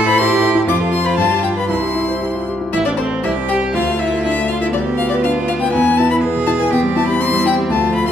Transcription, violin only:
0, 0, Header, 1, 2, 480
1, 0, Start_track
1, 0, Tempo, 508044
1, 638, Time_signature, 2, 2, 24, 8
1, 3535, Tempo, 494234
1, 7779, End_track
2, 0, Start_track
2, 0, Title_t, "Violin"
2, 0, Program_c, 0, 40
2, 58, Note_on_c, 0, 83, 123
2, 168, Note_on_c, 0, 84, 127
2, 182, Note_off_c, 0, 83, 0
2, 401, Note_off_c, 0, 84, 0
2, 647, Note_on_c, 0, 86, 110
2, 723, Note_off_c, 0, 86, 0
2, 872, Note_on_c, 0, 84, 110
2, 998, Note_on_c, 0, 83, 109
2, 1012, Note_off_c, 0, 84, 0
2, 1108, Note_off_c, 0, 83, 0
2, 1114, Note_on_c, 0, 81, 120
2, 1352, Note_off_c, 0, 81, 0
2, 1356, Note_on_c, 0, 79, 95
2, 1405, Note_off_c, 0, 79, 0
2, 1481, Note_on_c, 0, 83, 105
2, 1598, Note_off_c, 0, 83, 0
2, 1604, Note_on_c, 0, 84, 97
2, 2326, Note_off_c, 0, 84, 0
2, 2579, Note_on_c, 0, 76, 99
2, 2627, Note_off_c, 0, 76, 0
2, 2694, Note_on_c, 0, 74, 97
2, 2743, Note_off_c, 0, 74, 0
2, 2808, Note_on_c, 0, 72, 93
2, 2884, Note_off_c, 0, 72, 0
2, 3057, Note_on_c, 0, 76, 95
2, 3132, Note_off_c, 0, 76, 0
2, 3294, Note_on_c, 0, 79, 101
2, 3369, Note_off_c, 0, 79, 0
2, 3531, Note_on_c, 0, 77, 99
2, 3776, Note_on_c, 0, 76, 98
2, 3790, Note_off_c, 0, 77, 0
2, 4012, Note_off_c, 0, 76, 0
2, 4018, Note_on_c, 0, 76, 109
2, 4256, Note_on_c, 0, 77, 95
2, 4271, Note_off_c, 0, 76, 0
2, 4375, Note_off_c, 0, 77, 0
2, 4380, Note_on_c, 0, 76, 100
2, 4428, Note_off_c, 0, 76, 0
2, 4497, Note_on_c, 0, 74, 94
2, 4574, Note_off_c, 0, 74, 0
2, 4731, Note_on_c, 0, 77, 106
2, 4848, Note_off_c, 0, 77, 0
2, 4853, Note_on_c, 0, 74, 101
2, 4903, Note_off_c, 0, 74, 0
2, 4988, Note_on_c, 0, 77, 109
2, 5066, Note_off_c, 0, 77, 0
2, 5223, Note_on_c, 0, 77, 108
2, 5272, Note_off_c, 0, 77, 0
2, 5346, Note_on_c, 0, 79, 106
2, 5461, Note_off_c, 0, 79, 0
2, 5467, Note_on_c, 0, 80, 107
2, 5703, Note_on_c, 0, 81, 115
2, 5718, Note_off_c, 0, 80, 0
2, 5824, Note_off_c, 0, 81, 0
2, 5832, Note_on_c, 0, 83, 100
2, 5878, Note_off_c, 0, 83, 0
2, 6180, Note_on_c, 0, 81, 107
2, 6228, Note_off_c, 0, 81, 0
2, 6306, Note_on_c, 0, 80, 86
2, 6420, Note_off_c, 0, 80, 0
2, 6427, Note_on_c, 0, 79, 103
2, 6505, Note_off_c, 0, 79, 0
2, 6664, Note_on_c, 0, 81, 106
2, 6772, Note_off_c, 0, 81, 0
2, 6778, Note_on_c, 0, 83, 110
2, 6900, Note_on_c, 0, 84, 122
2, 6914, Note_off_c, 0, 83, 0
2, 7138, Note_off_c, 0, 84, 0
2, 7153, Note_on_c, 0, 79, 109
2, 7230, Note_off_c, 0, 79, 0
2, 7382, Note_on_c, 0, 81, 102
2, 7614, Note_off_c, 0, 81, 0
2, 7622, Note_on_c, 0, 83, 104
2, 7731, Note_off_c, 0, 83, 0
2, 7737, Note_on_c, 0, 84, 102
2, 7779, Note_off_c, 0, 84, 0
2, 7779, End_track
0, 0, End_of_file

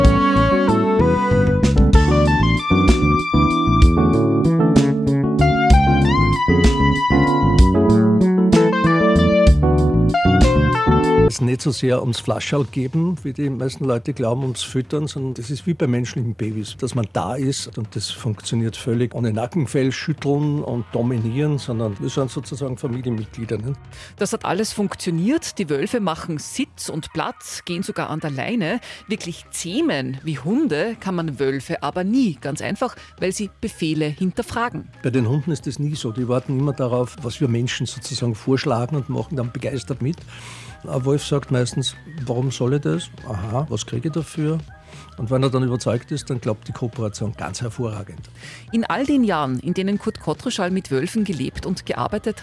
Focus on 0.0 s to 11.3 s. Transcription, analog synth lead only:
0, 0, Header, 1, 2, 480
1, 0, Start_track
1, 0, Tempo, 628272
1, 34, Time_signature, 6, 3, 24, 8
1, 8620, End_track
2, 0, Start_track
2, 0, Title_t, "Analog synth lead"
2, 0, Program_c, 0, 81
2, 0, Note_on_c, 0, 73, 102
2, 515, Note_on_c, 0, 69, 83
2, 526, Note_off_c, 0, 73, 0
2, 766, Note_on_c, 0, 71, 81
2, 778, Note_off_c, 0, 69, 0
2, 1302, Note_off_c, 0, 71, 0
2, 1487, Note_on_c, 0, 69, 81
2, 1594, Note_off_c, 0, 69, 0
2, 1614, Note_on_c, 0, 74, 74
2, 1718, Note_off_c, 0, 74, 0
2, 1737, Note_on_c, 0, 81, 68
2, 1840, Note_off_c, 0, 81, 0
2, 1856, Note_on_c, 0, 84, 68
2, 1959, Note_off_c, 0, 84, 0
2, 1982, Note_on_c, 0, 86, 74
2, 2203, Note_off_c, 0, 86, 0
2, 2215, Note_on_c, 0, 86, 90
2, 3617, Note_off_c, 0, 86, 0
2, 4134, Note_on_c, 0, 77, 86
2, 4359, Note_off_c, 0, 77, 0
2, 4381, Note_on_c, 0, 79, 88
2, 4603, Note_off_c, 0, 79, 0
2, 4621, Note_on_c, 0, 84, 80
2, 4843, Note_off_c, 0, 84, 0
2, 4859, Note_on_c, 0, 83, 89
2, 6257, Note_off_c, 0, 83, 0
2, 6541, Note_on_c, 0, 69, 76
2, 6641, Note_off_c, 0, 69, 0
2, 6666, Note_on_c, 0, 72, 90
2, 6764, Note_off_c, 0, 72, 0
2, 6773, Note_on_c, 0, 74, 81
2, 6997, Note_off_c, 0, 74, 0
2, 7019, Note_on_c, 0, 74, 90
2, 7240, Note_off_c, 0, 74, 0
2, 7747, Note_on_c, 0, 77, 82
2, 7964, Note_off_c, 0, 77, 0
2, 7977, Note_on_c, 0, 72, 82
2, 8198, Note_off_c, 0, 72, 0
2, 8212, Note_on_c, 0, 69, 82
2, 8315, Note_off_c, 0, 69, 0
2, 8336, Note_on_c, 0, 69, 92
2, 8620, Note_off_c, 0, 69, 0
2, 8620, End_track
0, 0, End_of_file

